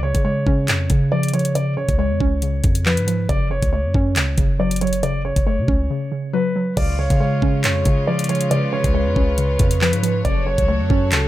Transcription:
0.00 0.13 C#2 loud
0.00 0.67 C#3 medium
0.00 0.21 C#5 medium
0.15 0.45 C#3 loud
0.15 kick medium
0.15 closed hi-hat medium
0.25 1.33 G#3 medium
0.25 1.08 C#5 medium
0.47 0.70 C#3 loud
0.47 1.55 C#4 medium
0.47 kick medium
0.68 0.89 F2 loud
0.68 0.89 C#3 medium
0.68 clap loud
0.68 closed hi-hat medium
0.90 1.54 C#3 medium
0.90 1.85 C#3 loud
0.90 kick loud
0.90 closed hi-hat medium
1.12 1.33 F3 medium
1.12 1.29 D5 medium
1.23 closed hi-hat medium
1.28 closed hi-hat medium
1.34 2.42 F3 medium
1.34 1.51 C#5 medium
1.34 closed hi-hat medium
1.39 closed hi-hat soft
1.45 closed hi-hat medium
1.55 1.76 C#3 medium
1.55 1.73 D5 medium
1.55 closed hi-hat medium
1.77 2.41 C#3 medium
1.77 1.95 C#5 medium
1.89 2.12 C#2 loud
1.89 kick medium
1.89 closed hi-hat medium
1.98 3.07 G#3 medium
1.98 2.82 C#5 medium
2.10 2.20 F2 loud
2.20 2.62 C#2 loud
2.20 3.29 C#4 medium
2.20 kick medium
2.42 2.62 C#3 medium
2.42 closed hi-hat medium
2.63 2.99 F2 loud
2.63 3.28 C#3 medium
2.63 kick loud
2.63 closed hi-hat medium
2.75 closed hi-hat medium
2.86 3.06 F3 medium
2.86 3.27 B4 medium
2.86 clap loud
2.97 3.28 G#2 loud
2.97 closed hi-hat medium
3.07 3.29 F3 medium
3.07 closed hi-hat medium
3.29 3.61 F#1 loud
3.29 3.49 C#3 medium
3.29 3.47 D5 loud
3.29 kick loud
3.29 closed hi-hat medium
3.50 4.15 C#3 medium
3.50 3.69 C#5 medium
3.62 3.86 C#2 loud
3.62 kick medium
3.62 closed hi-hat medium
3.73 4.81 A3 medium
3.73 4.56 C#5 medium
3.84 3.94 F#2 loud
3.94 4.18 F#2 loud
3.94 5.03 C#4 loud
3.94 kick medium
4.16 4.37 C#2 loud
4.16 4.36 C#3 medium
4.16 clap loud
4.16 closed hi-hat medium
4.37 5.32 F#1 loud
4.37 5.02 C#3 medium
4.37 kick loud
4.37 closed hi-hat medium
4.59 4.81 F#3 loud
4.59 4.77 D5 medium
4.71 closed hi-hat medium
4.76 closed hi-hat medium
4.81 5.90 F#3 medium
4.81 4.99 C#5 medium
4.81 closed hi-hat medium
4.87 closed hi-hat soft
4.93 closed hi-hat medium
5.03 5.24 C#3 medium
5.03 5.21 D5 loud
5.03 closed hi-hat medium
5.25 5.89 C#3 medium
5.25 5.42 C#5 medium
5.36 5.60 F#1 loud
5.36 kick medium
5.36 closed hi-hat medium
5.47 6.55 A3 medium
5.47 6.30 C#5 medium
5.58 5.68 C#3 loud
5.68 5.89 C#2 loud
5.68 6.77 C#4 loud
5.68 kick medium
5.90 6.10 C#3 medium
6.12 6.76 C#3 medium
6.33 6.55 F#3 loud
6.33 6.74 B4 medium
6.56 6.77 F#3 medium
6.77 7.09 C#2 loud
6.77 10.21 C#3 medium
6.77 6.98 C#3 medium
6.77 10.21 G#3 medium
6.77 10.21 F4 medium
6.77 11.28 C#5 medium
6.77 6.95 D5 loud
6.77 7.60 F5 loud
6.77 kick loud
6.77 closed hi-hat medium
6.77 crash loud
6.99 7.63 C#3 medium
6.99 7.16 C#5 medium
7.10 7.41 C#3 loud
7.10 kick medium
7.10 closed hi-hat medium
7.20 8.29 G#3 medium
7.20 8.03 C#5 medium
7.42 7.65 C#3 loud
7.42 8.51 C#4 medium
7.42 kick medium
7.64 7.85 F2 loud
7.64 7.84 C#3 medium
7.64 8.05 C#5 loud
7.64 clap loud
7.64 closed hi-hat medium
7.85 8.50 C#3 medium
7.85 8.80 C#3 loud
7.85 kick loud
7.85 closed hi-hat medium
8.07 8.28 F3 medium
8.07 8.25 D5 medium
8.19 closed hi-hat medium
8.24 closed hi-hat medium
8.29 9.38 F3 medium
8.29 8.47 C#5 medium
8.29 closed hi-hat medium
8.35 closed hi-hat soft
8.41 closed hi-hat medium
8.51 8.72 C#3 loud
8.51 10.21 B4 loud
8.51 8.69 D5 loud
8.51 closed hi-hat medium
8.73 9.37 C#3 medium
8.73 8.90 C#5 medium
8.84 9.08 C#2 loud
8.84 kick medium
8.84 closed hi-hat medium
8.94 10.03 G#3 medium
8.94 9.77 C#5 medium
9.06 9.16 F2 loud
9.16 9.58 C#2 loud
9.16 10.25 C#4 medium
9.16 kick medium
9.38 9.58 C#3 medium
9.38 closed hi-hat medium
9.59 9.94 F2 loud
9.59 10.23 C#3 medium
9.59 kick loud
9.59 closed hi-hat medium
9.71 closed hi-hat medium
9.81 10.01 F3 medium
9.81 10.22 B4 medium
9.81 clap loud
9.93 10.23 G#2 loud
9.93 closed hi-hat medium
10.03 10.25 F3 medium
10.03 closed hi-hat medium
10.25 10.57 F#1 loud
10.25 10.45 C#3 loud
10.25 11.28 F#3 medium
10.25 11.28 F#4 medium
10.25 11.28 A4 medium
10.25 11.08 C#5 loud
10.25 10.42 D5 loud
10.25 kick loud
10.25 closed hi-hat medium
10.46 11.10 C#3 medium
10.46 10.64 C#5 medium
10.58 10.81 C#2 loud
10.58 kick medium
10.58 closed hi-hat medium
10.68 11.28 A3 medium
10.68 11.28 C#5 medium
10.80 10.90 F#2 loud
10.90 11.13 F#2 loud
10.90 11.28 C#4 loud
10.90 kick medium
11.12 11.28 C#2 loud
11.12 11.28 C#3 medium
11.12 11.28 A4 medium
11.12 clap loud
11.12 closed hi-hat medium

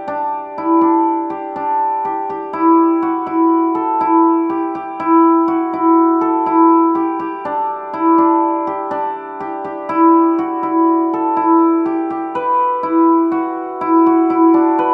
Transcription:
0.00 0.57 E4 medium
0.00 1.30 G4 medium
0.08 0.81 D4 medium
0.58 2.53 E4 medium
0.81 1.55 D4 medium
1.30 2.04 G4 medium
1.56 5.29 D4 medium
2.05 2.29 G4 medium
2.30 3.08 G4 medium
2.53 3.26 E4 medium
3.02 4.56 F#4 medium
3.27 4.00 E4 medium
3.75 6.21 A4 medium
4.01 4.99 E4 medium
4.50 4.75 G4 medium
4.75 5.54 G4 medium
5.00 5.73 E4 medium
5.48 7.01 F#4 medium
5.73 6.46 E4 medium
6.21 9.14 A4 medium
6.46 7.93 E4 medium
6.95 7.19 G4 medium
7.20 8.67 G4 medium
7.45 8.18 D4 medium
7.93 9.89 E4 medium
8.18 8.90 D4 medium
8.67 9.40 G4 medium
8.91 12.64 D4 medium
9.40 9.64 G4 medium
9.64 10.45 G4 medium
9.89 10.63 E4 medium
10.39 11.92 F#4 medium
10.63 11.36 E4 medium
11.13 14.06 A4 medium
11.37 12.83 E4 medium
11.86 12.10 G4 medium
12.10 13.38 G4 medium
12.35 14.78 B4 medium
12.83 13.81 E4 medium
13.32 14.06 F#4 medium
13.81 14.30 E4 medium
14.06 14.94 F#4 medium
14.30 14.94 E4 medium
14.54 14.94 D4 medium
14.79 14.94 B4 medium

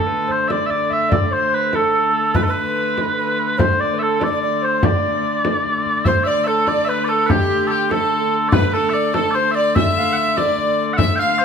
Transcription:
0.00 1.11 D3 medium
0.00 1.11 A3 medium
0.00 0.31 A4 medium
0.07 0.29 B4 medium
0.07 frame drum soft
0.28 0.50 C5 medium
0.28 0.48 C5 medium
0.28 frame drum soft
0.48 0.92 D5 medium
0.48 0.66 D5 medium
0.48 0.51 E5 medium
0.48 frame drum medium
0.66 0.70 E5 medium
0.70 0.93 D5 medium
0.70 frame drum soft
0.90 1.11 E5 medium
0.90 1.13 E5 medium
0.90 frame drum soft
1.09 6.06 D3 medium
1.09 6.06 A3 medium
1.09 1.25 D5 medium
1.09 1.33 D5 medium
1.09 frame drum medium
1.25 1.32 D5 medium
1.31 1.76 C5 medium
1.31 1.54 C5 medium
1.31 frame drum soft
1.54 1.75 B4 medium
1.73 2.11 A4 medium
1.73 2.35 A4 medium
1.73 frame drum medium
2.34 2.46 B4 medium
2.34 2.43 B4 medium
2.34 frame drum medium
2.43 2.50 A4 medium
2.47 3.13 B4 medium
2.47 3.59 B4 medium
2.56 frame drum soft
2.98 frame drum medium
3.18 3.37 B4 medium
3.57 3.81 C5 medium
3.57 frame drum medium
3.79 3.95 D5 medium
3.79 3.99 D5 medium
3.79 frame drum soft
3.94 4.01 B4 soft
3.99 4.22 A4 medium
3.99 4.23 A4 medium
3.99 4.03 E5 medium
4.20 4.25 D5 medium
4.20 4.65 D5 medium
4.20 frame drum medium
4.25 4.31 D5 medium
4.32 4.41 D5 medium
4.42 4.64 D5 medium
4.62 4.85 C5 medium
4.83 5.65 D5 medium
4.83 6.05 D5 medium
4.83 frame drum medium
5.45 frame drum medium
5.66 frame drum soft
5.86 frame drum soft
6.05 10.97 D3 medium
6.05 10.98 A3 medium
6.05 6.15 C5 medium
6.05 6.28 C5 medium
6.05 6.24 C5 medium
6.05 6.08 E5 medium
6.05 frame drum medium
6.24 6.45 D5 medium
6.24 6.49 D5 medium
6.24 6.28 E5 medium
6.24 frame drum soft
6.28 6.44 D5 medium
6.44 6.68 A4 medium
6.44 6.69 A4 medium
6.44 6.68 A4 medium
6.44 6.47 E5 medium
6.66 6.88 D5 medium
6.66 6.90 D5 medium
6.66 6.85 D5 medium
6.66 frame drum medium
6.85 7.09 B4 medium
6.85 7.11 B4 medium
6.85 6.89 E5 medium
6.89 7.04 B4 medium
7.04 7.28 A4 medium
7.04 7.09 D5 medium
7.09 7.26 A4 medium
7.09 7.33 A4 medium
7.26 7.67 G4 medium
7.26 7.30 B4 medium
7.26 frame drum medium
7.31 7.92 G4 medium
7.67 7.89 G4 medium
7.67 7.92 G4 medium
7.67 7.71 A4 medium
7.90 8.33 A4 medium
7.90 8.16 A4 medium
7.90 8.48 A4 medium
7.90 frame drum medium
8.17 8.36 A4 medium
8.48 8.71 B4 medium
8.48 8.75 B4 medium
8.48 8.53 D5 medium
8.52 8.73 B4 medium
8.52 frame drum medium
8.73 8.95 A4 medium
8.73 8.89 A4 medium
8.73 9.14 A4 medium
8.73 frame drum soft
8.89 9.14 D5 medium
8.89 8.93 E5 medium
8.94 9.13 D5 medium
9.14 9.37 A4 medium
9.14 9.31 A4 medium
9.14 9.36 A4 medium
9.14 frame drum medium
9.31 9.51 C5 medium
9.31 9.34 D5 medium
9.35 9.54 C5 medium
9.35 9.55 C5 medium
9.51 9.75 D5 medium
9.51 9.77 D5 medium
9.51 9.55 E5 medium
9.55 9.74 D5 medium
9.75 10.13 E5 medium
9.75 9.96 E5 medium
9.75 10.39 E5 medium
9.75 frame drum medium
9.97 10.18 F5 medium
9.97 frame drum soft
10.13 10.37 E5 medium
10.13 10.16 F#5 medium
10.17 10.39 E5 medium
10.17 frame drum soft
10.37 10.93 D5 medium
10.37 10.83 D5 medium
10.37 frame drum medium
10.58 frame drum soft
10.93 11.16 E5 loud
10.93 10.97 F#5 loud
10.97 11.44 D3 medium
10.97 11.44 A3 medium
10.97 11.17 E5 loud
10.97 11.21 E5 medium
10.97 frame drum medium
11.16 11.38 F5 loud
11.16 11.41 F5 medium
11.16 11.44 F5 medium
11.16 11.19 G5 loud
11.16 frame drum soft
11.38 11.44 C5 medium

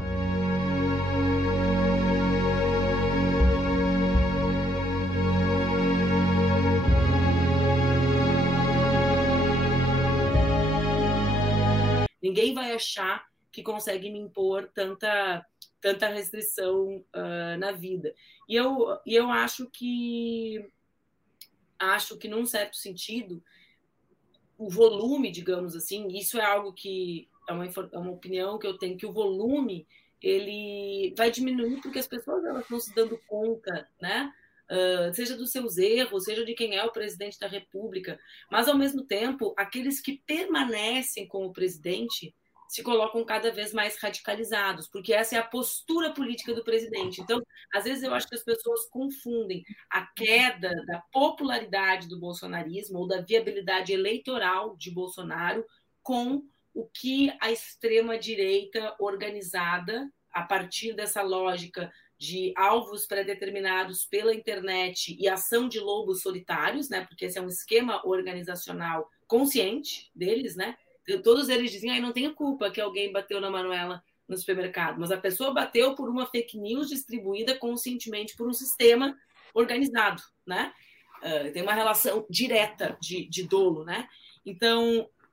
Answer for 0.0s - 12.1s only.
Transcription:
0.00 5.10 F#1 soft
0.00 5.10 F#2 soft
0.00 5.11 C#4 soft
0.00 5.11 A#4 soft
0.00 5.10 C#5 soft
3.40 taiko soft
4.14 taiko soft
5.12 6.85 F#1 soft
5.12 6.84 F#2 soft
5.12 6.85 C#4 soft
5.12 6.85 A#4 soft
5.12 6.85 C#5 soft
6.87 10.32 F1 soft
6.87 10.31 F2 medium
6.87 11.30 C#4 soft
6.87 10.32 G#4 medium
6.87 10.32 C#5 soft
6.87 taiko soft
10.35 12.06 G#1 soft
10.35 12.06 G#2 soft
10.35 12.06 G#4 soft
10.35 12.06 D#5 soft
10.35 taiko soft
11.34 12.06 B3 soft

